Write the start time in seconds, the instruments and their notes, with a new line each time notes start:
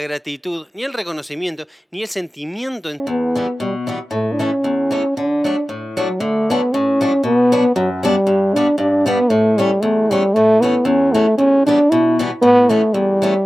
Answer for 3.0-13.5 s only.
3.07 steel-string acoustic guitar E2, french horn B3
3.35 steel-string acoustic guitar E3 G3 B3
3.60 steel-string acoustic guitar B2, french horn G3
3.87 steel-string acoustic guitar E3 G3 B3
4.11 steel-string acoustic guitar A2, french horn A3
4.32 french horn D4
4.39 steel-string acoustic guitar E3 A3 C#4, french horn C#4
4.64 steel-string acoustic guitar E2
4.91 steel-string acoustic guitar E3 A3 C#4
5.17 steel-string acoustic guitar D3, french horn D4
5.44 steel-string acoustic guitar F#3 A3 D4
5.69 steel-string acoustic guitar A2
5.97 steel-string acoustic guitar F#3 A3 D4, french horn F#3
6.20 steel-string acoustic guitar D3, french horn A3
6.50 steel-string acoustic guitar F#3 A3 D4, french horn B3
6.73 steel-string acoustic guitar A2, french horn C#4
7.01 steel-string acoustic guitar F#3 A3 D4
7.23 steel-string acoustic guitar B2, french horn B3
7.52 steel-string acoustic guitar F#3 B3 D4
7.76 steel-string acoustic guitar F#2, french horn F#3
8.03 steel-string acoustic guitar F#3 B3 D4, french horn G3
8.27 steel-string acoustic guitar G2
8.54 steel-string acoustic guitar G3 B3 D4, french horn D4
8.78 steel-string acoustic guitar G2, french horn D4
9.06 steel-string acoustic guitar G3 B3 D4, french horn B3
9.30 steel-string acoustic guitar A2, french horn A3
9.58 steel-string acoustic guitar E3 A3 C#4, french horn G3
9.81 steel-string acoustic guitar E2, french horn A3
10.10 steel-string acoustic guitar E3 A3 C#4, french horn G3
10.34 steel-string acoustic guitar A2, french horn A3
10.61 steel-string acoustic guitar E3 A3 C#4, french horn B3
10.85 steel-string acoustic guitar E2, french horn C#4
11.13 steel-string acoustic guitar E3 A3 C#4, french horn A3
11.38 steel-string acoustic guitar E2, french horn C#4
11.67 steel-string acoustic guitar E3 G3 B3, french horn D4
11.90 steel-string acoustic guitar B2, french horn E4
12.19 steel-string acoustic guitar E3 G3 B3
12.42 steel-string acoustic guitar A2, french horn B3
12.69 steel-string acoustic guitar E3 A3 C#4, french horn A3
12.93 steel-string acoustic guitar E2, french horn G3
13.22 steel-string acoustic guitar E3 A3 C#4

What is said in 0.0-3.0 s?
gratitud, ni el reconocimiento, ni el sentimiento en